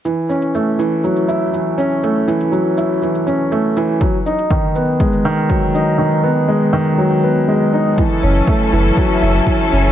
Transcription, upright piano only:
X:1
M:4/4
L:1/8
Q:1/4=121
K:F#dor
V:1 name="Upright piano" clef=bass
E, C A, E, F, E E, C | A, E, F, E E, C A, E, | F, D D, B, G, D, F, D | D, B, G, D, F, B, G, D |
E, C A, E, F, E E, C |]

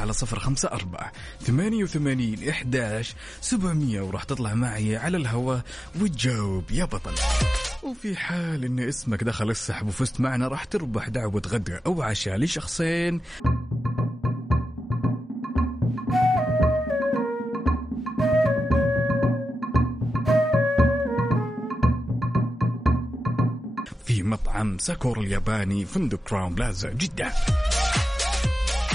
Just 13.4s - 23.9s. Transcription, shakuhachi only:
X:1
M:4/4
L:1/16
Q:1/4=115
K:none
V:1 name="Shakuhachi"
z16 | z4 _g2 _e4 _d2 _B3 z | z4 _e2 _d2 d6 z2 | z4 _e2 _d3- d/2 d/2 _B2 _A3 z |
z16 |]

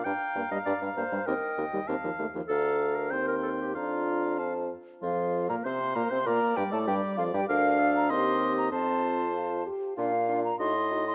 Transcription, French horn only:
X:1
M:2/4
L:1/16
Q:1/4=97
K:Bb
V:1 name="French horn"
D z B, G, D G, B, G, | C z B, G, C F, A, F, | D4 C4 | D4 C2 z2 |
F,3 B, C2 B, C | B,2 G, A, G,2 F, G, | D4 C4 | C4 F2 G2 |
D2 D2 E2 E2 |]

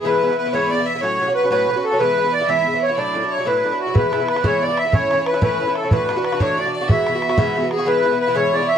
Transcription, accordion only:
X:1
M:6/8
L:1/8
Q:3/8=123
K:Emix
V:1 name="Accordion"
B2 B c d e | c2 B B2 A | B2 d e2 c | d2 c B2 F |
B2 B c d e | c2 B B2 A | B2 B c d d | e4- e G |
B2 B c d e |]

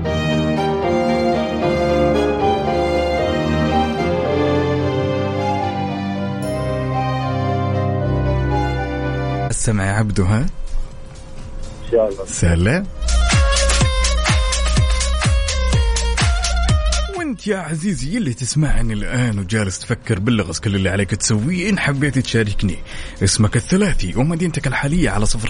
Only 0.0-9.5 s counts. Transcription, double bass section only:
X:1
M:6/8
L:1/8
Q:3/8=76
K:Cm
V:1 name="Double bass section" clef=bass
E,,3 E,,3 | D,,3 D,,3 | E,,3 F,,,3 | G,,,3 G,,,2 z |
C,,3 G,,,3 | C,,3 C,,3 |]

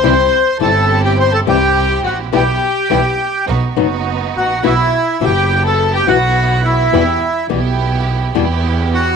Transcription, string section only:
X:1
M:4/4
L:1/8
Q:1/4=105
K:Em
V:1 name="String section"
[CEG] z [CEG]3 [CEG]3 | [B,EG] z [B,EG] z [B,^DF] [B,DF]3 | [B,EF] z [B,E]3 [B,EF]3 | [B,EG] z [B,EG]3 [B,EG]3 |]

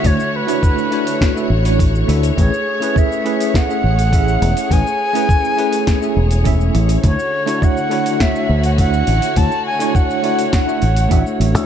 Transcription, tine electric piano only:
X:1
M:4/4
L:1/16
Q:1/4=103
K:Dlyd
V:1 name="Tine electric piano"
[A,DEFc] z2 [A,DEFc]3 [A,DEFc]3 [A,DEFe] z [A,DEFc]3 [A,DEFe]2 | [A,CEGB] z2 [A,CEGB]3 [A,CEGB]3 [A,CEGe] z2 [A,CEGe]4 | [A,CEGB] z2 [A,CEGB]3 [A,CEGB]3 [A,CEGe] z2 [A,CEGe]4 | [A,DEFc] z2 [A,DEFc]3 [A,DEFc]3 [A,DEFe] z2 [A,DEFe]4 |
[A,DEFc] z2 [A,DEFc]3 [A,DEFc]3 [A,DEFe] z2 [A,DEFe]4 |]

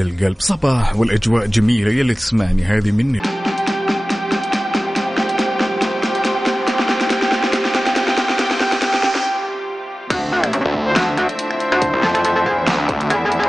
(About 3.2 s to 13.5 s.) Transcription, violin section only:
X:1
M:4/4
L:1/8
Q:"Swing 16ths" 1/4=140
K:Dm
V:1 name="Violin section"
[Gg]4 [Gg]4 | [Gg]4 [Gg]4 | [Gg]2 [Gg]2 [Gg]2 [Gg]2 | [Gg] [Gg] [Gg] [Gg] z4 |
z8 | z8 |]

